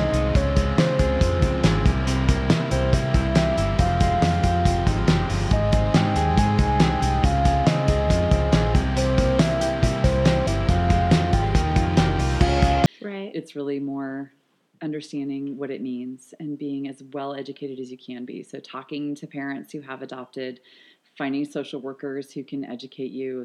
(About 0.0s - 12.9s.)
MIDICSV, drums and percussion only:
0, 0, Header, 1, 2, 480
1, 0, Start_track
1, 0, Tempo, 430725
1, 389, Time_signature, 4, 2, 24, 8
1, 14331, End_track
2, 0, Start_track
2, 0, Title_t, "Drums"
2, 152, Note_on_c, 9, 42, 59
2, 263, Note_off_c, 9, 42, 0
2, 391, Note_on_c, 9, 36, 99
2, 391, Note_on_c, 9, 42, 76
2, 503, Note_off_c, 9, 36, 0
2, 503, Note_off_c, 9, 42, 0
2, 629, Note_on_c, 9, 42, 75
2, 632, Note_on_c, 9, 36, 77
2, 740, Note_off_c, 9, 42, 0
2, 743, Note_off_c, 9, 36, 0
2, 872, Note_on_c, 9, 38, 109
2, 872, Note_on_c, 9, 42, 83
2, 984, Note_off_c, 9, 38, 0
2, 984, Note_off_c, 9, 42, 0
2, 1106, Note_on_c, 9, 42, 58
2, 1108, Note_on_c, 9, 36, 69
2, 1217, Note_off_c, 9, 42, 0
2, 1220, Note_off_c, 9, 36, 0
2, 1350, Note_on_c, 9, 36, 88
2, 1353, Note_on_c, 9, 42, 90
2, 1461, Note_off_c, 9, 36, 0
2, 1465, Note_off_c, 9, 42, 0
2, 1586, Note_on_c, 9, 42, 57
2, 1587, Note_on_c, 9, 36, 86
2, 1697, Note_off_c, 9, 42, 0
2, 1699, Note_off_c, 9, 36, 0
2, 1823, Note_on_c, 9, 42, 77
2, 1827, Note_on_c, 9, 38, 96
2, 1935, Note_off_c, 9, 42, 0
2, 1939, Note_off_c, 9, 38, 0
2, 2069, Note_on_c, 9, 36, 93
2, 2073, Note_on_c, 9, 42, 57
2, 2180, Note_off_c, 9, 36, 0
2, 2184, Note_off_c, 9, 42, 0
2, 2308, Note_on_c, 9, 42, 77
2, 2420, Note_off_c, 9, 42, 0
2, 2547, Note_on_c, 9, 42, 70
2, 2549, Note_on_c, 9, 36, 84
2, 2659, Note_off_c, 9, 42, 0
2, 2660, Note_off_c, 9, 36, 0
2, 2785, Note_on_c, 9, 38, 117
2, 2785, Note_on_c, 9, 42, 89
2, 2896, Note_off_c, 9, 38, 0
2, 2896, Note_off_c, 9, 42, 0
2, 3022, Note_on_c, 9, 42, 59
2, 3133, Note_off_c, 9, 42, 0
2, 3265, Note_on_c, 9, 36, 92
2, 3269, Note_on_c, 9, 42, 87
2, 3377, Note_off_c, 9, 36, 0
2, 3380, Note_off_c, 9, 42, 0
2, 3496, Note_on_c, 9, 38, 27
2, 3502, Note_on_c, 9, 42, 61
2, 3503, Note_on_c, 9, 36, 86
2, 3608, Note_off_c, 9, 38, 0
2, 3614, Note_off_c, 9, 42, 0
2, 3615, Note_off_c, 9, 36, 0
2, 3736, Note_on_c, 9, 42, 84
2, 3740, Note_on_c, 9, 38, 95
2, 3848, Note_off_c, 9, 42, 0
2, 3852, Note_off_c, 9, 38, 0
2, 3985, Note_on_c, 9, 42, 57
2, 4096, Note_off_c, 9, 42, 0
2, 4220, Note_on_c, 9, 42, 76
2, 4225, Note_on_c, 9, 36, 93
2, 4331, Note_off_c, 9, 42, 0
2, 4336, Note_off_c, 9, 36, 0
2, 4463, Note_on_c, 9, 42, 72
2, 4466, Note_on_c, 9, 36, 79
2, 4574, Note_off_c, 9, 42, 0
2, 4578, Note_off_c, 9, 36, 0
2, 4706, Note_on_c, 9, 38, 105
2, 4706, Note_on_c, 9, 42, 80
2, 4817, Note_off_c, 9, 38, 0
2, 4817, Note_off_c, 9, 42, 0
2, 4942, Note_on_c, 9, 42, 58
2, 4945, Note_on_c, 9, 36, 72
2, 5054, Note_off_c, 9, 42, 0
2, 5057, Note_off_c, 9, 36, 0
2, 5187, Note_on_c, 9, 36, 84
2, 5191, Note_on_c, 9, 42, 87
2, 5298, Note_off_c, 9, 36, 0
2, 5302, Note_off_c, 9, 42, 0
2, 5425, Note_on_c, 9, 36, 78
2, 5426, Note_on_c, 9, 42, 66
2, 5536, Note_off_c, 9, 36, 0
2, 5537, Note_off_c, 9, 42, 0
2, 5657, Note_on_c, 9, 42, 72
2, 5661, Note_on_c, 9, 38, 103
2, 5768, Note_off_c, 9, 42, 0
2, 5772, Note_off_c, 9, 38, 0
2, 5903, Note_on_c, 9, 46, 57
2, 6014, Note_off_c, 9, 46, 0
2, 6140, Note_on_c, 9, 42, 82
2, 6144, Note_on_c, 9, 36, 95
2, 6251, Note_off_c, 9, 42, 0
2, 6255, Note_off_c, 9, 36, 0
2, 6380, Note_on_c, 9, 42, 69
2, 6385, Note_on_c, 9, 36, 83
2, 6491, Note_off_c, 9, 42, 0
2, 6496, Note_off_c, 9, 36, 0
2, 6623, Note_on_c, 9, 38, 108
2, 6623, Note_on_c, 9, 42, 91
2, 6734, Note_off_c, 9, 38, 0
2, 6734, Note_off_c, 9, 42, 0
2, 6861, Note_on_c, 9, 42, 58
2, 6973, Note_off_c, 9, 42, 0
2, 7105, Note_on_c, 9, 36, 85
2, 7106, Note_on_c, 9, 42, 81
2, 7216, Note_off_c, 9, 36, 0
2, 7218, Note_off_c, 9, 42, 0
2, 7340, Note_on_c, 9, 42, 57
2, 7343, Note_on_c, 9, 36, 83
2, 7451, Note_off_c, 9, 42, 0
2, 7454, Note_off_c, 9, 36, 0
2, 7575, Note_on_c, 9, 42, 79
2, 7579, Note_on_c, 9, 38, 103
2, 7686, Note_off_c, 9, 42, 0
2, 7690, Note_off_c, 9, 38, 0
2, 7827, Note_on_c, 9, 42, 58
2, 7938, Note_off_c, 9, 42, 0
2, 8066, Note_on_c, 9, 36, 97
2, 8066, Note_on_c, 9, 42, 73
2, 8177, Note_off_c, 9, 36, 0
2, 8178, Note_off_c, 9, 42, 0
2, 8305, Note_on_c, 9, 42, 65
2, 8307, Note_on_c, 9, 36, 80
2, 8417, Note_off_c, 9, 42, 0
2, 8419, Note_off_c, 9, 36, 0
2, 8543, Note_on_c, 9, 38, 111
2, 8543, Note_on_c, 9, 42, 87
2, 8655, Note_off_c, 9, 38, 0
2, 8655, Note_off_c, 9, 42, 0
2, 8781, Note_on_c, 9, 42, 66
2, 8786, Note_on_c, 9, 36, 74
2, 8893, Note_off_c, 9, 42, 0
2, 8897, Note_off_c, 9, 36, 0
2, 9028, Note_on_c, 9, 36, 91
2, 9031, Note_on_c, 9, 42, 86
2, 9140, Note_off_c, 9, 36, 0
2, 9143, Note_off_c, 9, 42, 0
2, 9266, Note_on_c, 9, 36, 84
2, 9266, Note_on_c, 9, 42, 59
2, 9377, Note_off_c, 9, 36, 0
2, 9377, Note_off_c, 9, 42, 0
2, 9499, Note_on_c, 9, 42, 77
2, 9503, Note_on_c, 9, 38, 95
2, 9610, Note_off_c, 9, 42, 0
2, 9615, Note_off_c, 9, 38, 0
2, 9749, Note_on_c, 9, 36, 96
2, 9751, Note_on_c, 9, 42, 60
2, 9861, Note_off_c, 9, 36, 0
2, 9863, Note_off_c, 9, 42, 0
2, 9992, Note_on_c, 9, 42, 78
2, 10104, Note_off_c, 9, 42, 0
2, 10230, Note_on_c, 9, 42, 71
2, 10232, Note_on_c, 9, 36, 83
2, 10342, Note_off_c, 9, 42, 0
2, 10343, Note_off_c, 9, 36, 0
2, 10468, Note_on_c, 9, 38, 114
2, 10468, Note_on_c, 9, 42, 96
2, 10579, Note_off_c, 9, 38, 0
2, 10579, Note_off_c, 9, 42, 0
2, 10712, Note_on_c, 9, 42, 61
2, 10823, Note_off_c, 9, 42, 0
2, 10953, Note_on_c, 9, 36, 83
2, 10959, Note_on_c, 9, 42, 86
2, 11064, Note_off_c, 9, 36, 0
2, 11070, Note_off_c, 9, 42, 0
2, 11186, Note_on_c, 9, 38, 29
2, 11190, Note_on_c, 9, 36, 80
2, 11192, Note_on_c, 9, 42, 61
2, 11297, Note_off_c, 9, 38, 0
2, 11302, Note_off_c, 9, 36, 0
2, 11303, Note_off_c, 9, 42, 0
2, 11426, Note_on_c, 9, 42, 75
2, 11430, Note_on_c, 9, 38, 95
2, 11537, Note_off_c, 9, 42, 0
2, 11541, Note_off_c, 9, 38, 0
2, 11672, Note_on_c, 9, 42, 62
2, 11783, Note_off_c, 9, 42, 0
2, 11908, Note_on_c, 9, 42, 74
2, 11909, Note_on_c, 9, 36, 88
2, 12019, Note_off_c, 9, 42, 0
2, 12021, Note_off_c, 9, 36, 0
2, 12148, Note_on_c, 9, 42, 70
2, 12150, Note_on_c, 9, 36, 85
2, 12260, Note_off_c, 9, 42, 0
2, 12261, Note_off_c, 9, 36, 0
2, 12385, Note_on_c, 9, 38, 106
2, 12385, Note_on_c, 9, 42, 94
2, 12496, Note_off_c, 9, 38, 0
2, 12496, Note_off_c, 9, 42, 0
2, 12626, Note_on_c, 9, 42, 64
2, 12628, Note_on_c, 9, 36, 80
2, 12737, Note_off_c, 9, 42, 0
2, 12740, Note_off_c, 9, 36, 0
2, 12870, Note_on_c, 9, 36, 89
2, 12874, Note_on_c, 9, 42, 88
2, 12981, Note_off_c, 9, 36, 0
2, 12985, Note_off_c, 9, 42, 0
2, 13106, Note_on_c, 9, 42, 58
2, 13107, Note_on_c, 9, 36, 86
2, 13217, Note_off_c, 9, 42, 0
2, 13219, Note_off_c, 9, 36, 0
2, 13339, Note_on_c, 9, 42, 78
2, 13343, Note_on_c, 9, 38, 92
2, 13450, Note_off_c, 9, 42, 0
2, 13454, Note_off_c, 9, 38, 0
2, 13589, Note_on_c, 9, 46, 57
2, 13700, Note_off_c, 9, 46, 0
2, 13827, Note_on_c, 9, 49, 90
2, 13828, Note_on_c, 9, 36, 94
2, 13939, Note_off_c, 9, 36, 0
2, 13939, Note_off_c, 9, 49, 0
2, 14067, Note_on_c, 9, 42, 75
2, 14069, Note_on_c, 9, 36, 84
2, 14178, Note_off_c, 9, 42, 0
2, 14181, Note_off_c, 9, 36, 0
2, 14331, End_track
0, 0, End_of_file